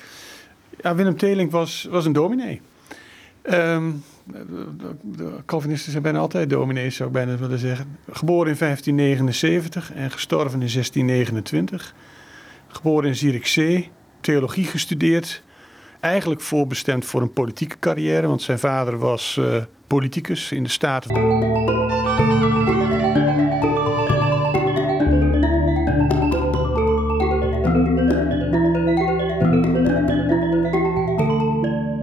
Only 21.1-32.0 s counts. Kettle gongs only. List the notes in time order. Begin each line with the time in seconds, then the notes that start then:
Already playing: A2
21.16 A4
21.68 E4
22.19 D3
22.68 E4
23.16 D4
23.64 E4
24.10 D3
24.57 E4
25.01 D4
25.06 D2
25.46 E4
26.34 E4
26.77 A4
27.21 E4
27.65 E3
28.10 E4
28.53 E4
28.99 E4
29.42 E3
29.86 E4
30.31 E4
30.76 E4
31.19 D3
31.63 E4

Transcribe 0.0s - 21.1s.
Ja, Willem Telink was, was een dominee. Um, de Calvinisten zijn bijna altijd dominees, zou ik bijna willen zeggen. Geboren in 1579 en gestorven in 1629. Geboren in Zierikzee, theologie gestudeerd. Eigenlijk voorbestemd voor een politieke carrière, want zijn vader was uh, politicus in de Staten